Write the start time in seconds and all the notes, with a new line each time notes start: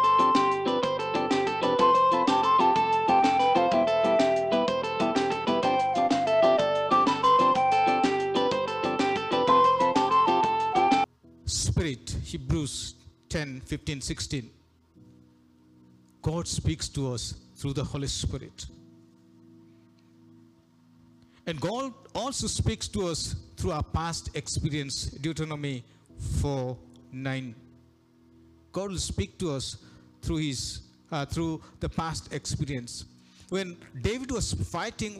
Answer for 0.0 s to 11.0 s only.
Already playing: G1 C6
0.04 A4, closed hi-hat
0.19 F3 C4 D4 G4, closed hi-hat
0.35 G1 G4, snare, closed hi-hat
0.51 closed hi-hat
0.66 F3 C4 D4 G4 B4, closed hi-hat
0.83 G1 C5, kick, closed hi-hat
0.99 A4, closed hi-hat
1.14 G1 F3 C4 D4 G4, kick, closed hi-hat
1.31 G1 G4, snare, closed hi-hat
1.47 A4, kick, closed hi-hat
1.62 E1 F3 C4 D4 G4 B4, closed hi-hat
1.79 F1 F3 C4 F4 A4 B4 C6, kick, closed hi-hat
1.94 C5, closed hi-hat
2.11 F3 C4 F4 A4 B5, closed hi-hat
2.27 F1 G4 A5, snare, closed hi-hat
2.43 A4 C6, closed hi-hat
2.59 F3 C4 F4 G4 A4 A5, closed hi-hat
2.76 F1 A4, kick, closed hi-hat
2.92 closed hi-hat
3.08 F1 F3 C4 F4 G4 A4 G5, closed hi-hat
3.24 F1 A4, snare, closed hi-hat
3.39 B4, snare, closed hi-hat
3.55 F1 F3 C4 F4 A4 C5 F5, closed hi-hat
3.71 E1 G3 B3 E4 G4 E5, kick, closed hi-hat
3.87 A4, closed hi-hat
4.03 G3 B3 E4 G4, closed hi-hat
4.19 E1 G4, snare, closed hi-hat
4.36 closed hi-hat
4.52 G3 B3 E4 G4 B4, closed hi-hat
4.68 E1 C5, kick, closed hi-hat
4.83 A4, closed hi-hat
5.00 E1 G3 B3 E4 G4, kick, closed hi-hat
5.15 E1 G4, snare, closed hi-hat
5.30 A4, kick, closed hi-hat
5.47 E1 G3 B3 E4 G4 B4, closed hi-hat
5.62 G1 F3 C4 D4 G4 C5 G5, kick, closed hi-hat
5.79 closed hi-hat
5.94 F3 C4 D4 G4 F5, closed hi-hat
6.10 G1 F5, muted clean electric guitar stroke, snare, closed hi-hat
6.26 A4 E5, closed hi-hat
6.42 F3 C4 D4 G4, closed hi-hat
6.58 G1 A4 D5, kick, closed hi-hat
6.75 closed hi-hat
6.90 G1 F3 C4 D4 G4 D6, closed hi-hat
7.07 G1 A4 B5, snare, closed hi-hat
7.23 B4 C6, snare, closed hi-hat
7.39 G1 F3 C4 D4 G4 C5, closed hi-hat
7.55 G1 G5, kick, closed hi-hat
7.71 A4, closed hi-hat
7.86 F3 C4 D4 G4, closed hi-hat
8.04 G1 G4, snare, closed hi-hat
8.20 closed hi-hat
8.35 F3 C4 D4 G4 B4, closed hi-hat
8.51 G1 C5, kick, closed hi-hat
8.68 A4, closed hi-hat
8.83 G1 F3 C4 D4 G4, kick, closed hi-hat
8.99 G1 G4, snare, closed hi-hat
9.16 A4, kick, closed hi-hat
9.31 E1 F3 C4 D4 G4 B4, closed hi-hat
9.47 F1 F3 C4 F4 A4 B4 C6, kick, closed hi-hat
9.64 C5, closed hi-hat
9.79 F3 C4 F4 A4 B5, closed hi-hat
9.94 F1 G4 A5, snare, closed hi-hat
10.09 A4 C6, closed hi-hat
10.26 F3 C4 F4 G4 A4 A5, closed hi-hat
10.43 F1 A4, kick, closed hi-hat
10.60 closed hi-hat
10.73 F1 F3 C4 G4 G5, closed hi-hat
10.77 F4 A4
10.91 F1 A4, snare, closed hi-hat